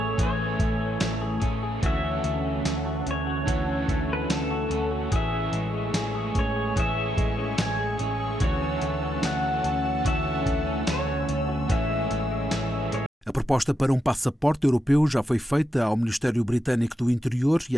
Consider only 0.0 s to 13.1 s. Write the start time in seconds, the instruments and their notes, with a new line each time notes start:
Already playing: picked electric bass A1, overdriven electric guitar E3 A3 C#4 G#4, clean electric guitar E3 A3 C#4, analog synth pad A3 G#5 C#6 E6, pedal steel guitar C#5
0.00 clean electric guitar G#4
0.17 picked electric bass A1, overdriven electric guitar A2 E3 A3 C#4 G#4, clean electric guitar E3 G#4, kick, closed hi-hat
0.23 pedal steel guitar C#5
0.39 clean electric guitar C#4
0.59 picked electric bass A1, clean electric guitar A3, kick, closed hi-hat
0.81 clean electric guitar C#4
1.00 picked electric bass A1, clean electric guitar A3, snare, closed hi-hat, tambourine
1.21 clean electric guitar G#4
1.40 picked electric bass A1, clean electric guitar C#4, overdriven electric guitar C#4 G#4, kick, closed hi-hat
1.45 overdriven electric guitar A3
1.63 clean electric guitar G#4
1.81 picked electric bass D2, overdriven electric guitar D3 E3, clean electric guitar E3 F#4, analog synth pad C#4 F#5 A5, kick, closed hi-hat
1.85 overdriven electric guitar A3 C#4 F#4, pedal steel guitar E5
2.03 clean electric guitar C#4
2.24 picked electric bass D2, clean electric guitar A3, closed hi-hat
2.44 clean electric guitar C#4
2.65 picked electric bass D2, clean electric guitar A3, snare, closed hi-hat, tambourine
2.86 clean electric guitar F#4
3.07 picked electric bass D2, clean electric guitar C#4, closed hi-hat
3.11 pedal steel guitar C#5
3.27 clean electric guitar F#4
3.46 picked electric bass D2, overdriven electric guitar D3 E3 A3 C#4 F#4, clean electric guitar E3 F#4, kick, closed hi-hat
3.68 clean electric guitar C#4
3.88 picked electric bass D2, clean electric guitar A3, kick, closed hi-hat
4.09 clean electric guitar C#4, pedal steel guitar B4
4.29 picked electric bass D2, clean electric guitar A3, pedal steel guitar A4, snare, closed hi-hat, tambourine
4.51 clean electric guitar F#4
4.69 picked electric bass D2, clean electric guitar C#4, overdriven electric guitar C#4 F#4, closed hi-hat
4.74 overdriven electric guitar A3
4.91 clean electric guitar F#4
5.11 picked electric bass A1, overdriven electric guitar A2 E3 A3 C#4 G#4, clean electric guitar E3 G#4, analog synth pad G#4 G#5 C#6, kick, closed hi-hat
5.16 pedal steel guitar E5
5.32 clean electric guitar C#4
5.53 picked electric bass A1, clean electric guitar G#3, closed hi-hat
5.74 clean electric guitar C#4
5.93 picked electric bass A1, overdriven electric guitar E3 A3 C#4, clean electric guitar G#3, snare, closed hi-hat, tambourine
5.97 overdriven electric guitar G#4
6.15 clean electric guitar G#4
6.35 picked electric bass A1, clean electric guitar C#4, pedal steel guitar C#5, kick, closed hi-hat
6.56 clean electric guitar G#4
6.76 picked electric bass A1, overdriven electric guitar A2 E3 A3 C#4 G#4, clean electric guitar E3 G#4, pedal steel guitar E5, kick, closed hi-hat
6.97 clean electric guitar C#4
7.17 picked electric bass A1, clean electric guitar G#3, kick, closed hi-hat
7.38 clean electric guitar C#4
7.58 picked electric bass A1, clean electric guitar G#3, pedal steel guitar G#5, snare, closed hi-hat, tambourine
7.79 clean electric guitar G#4
7.98 picked electric bass A1, clean electric guitar C#4, overdriven electric guitar C#4 G#4, closed hi-hat
8.02 overdriven electric guitar A3
8.20 clean electric guitar G#4
8.40 picked electric bass D2, overdriven electric guitar D3 E3 A3 C#4 F#4, clean electric guitar E3 F#4, analog synth pad C#4 F#5 A5 E6, kick, closed hi-hat
8.44 pedal steel guitar C#5
8.62 clean electric guitar C#4
8.82 picked electric bass D2, clean electric guitar A3, closed hi-hat
9.02 clean electric guitar C#4
9.21 picked electric bass D2, overdriven electric guitar E3 A3 C#4, clean electric guitar A3, snare, closed hi-hat, tambourine
9.25 overdriven electric guitar F#4, pedal steel guitar F#5
9.43 clean electric guitar F#4
9.64 picked electric bass D2, clean electric guitar C#4, closed hi-hat
9.85 clean electric guitar F#4
10.03 picked electric bass D2, overdriven electric guitar D3 E3, clean electric guitar E3 F#4, kick, closed hi-hat
10.07 overdriven electric guitar A3 C#4 F#4, pedal steel guitar E5
10.25 clean electric guitar C#4
10.46 picked electric bass D2, clean electric guitar A3, kick, closed hi-hat
10.66 clean electric guitar C#4
10.87 picked electric bass D2, clean electric guitar A3, pedal steel guitar C#5, snare, closed hi-hat, tambourine
11.08 clean electric guitar F#4
11.28 picked electric bass D2, clean electric guitar C#4, closed hi-hat
11.49 clean electric guitar F#4
11.68 picked electric bass A1, overdriven electric guitar A2 E3 A3 C#4 G#4, clean electric guitar E3 C#4, analog synth pad C#5 E5 G#5, pedal steel guitar E5, kick, closed hi-hat
11.90 clean electric guitar G#3
12.10 picked electric bass A1, clean electric guitar E3, closed hi-hat
12.31 clean electric guitar G#3
12.50 picked electric bass A1, overdriven electric guitar E3 A3 C#4, clean electric guitar E3, snare, closed hi-hat, tambourine
12.55 overdriven electric guitar G#4
12.72 clean electric guitar C#4
12.92 picked electric bass A1, clean electric guitar G#3, pedal steel guitar C#5, closed hi-hat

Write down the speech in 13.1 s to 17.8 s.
A proposta para um passaporte europeu já foi feita ao Ministério Britânico do Interior e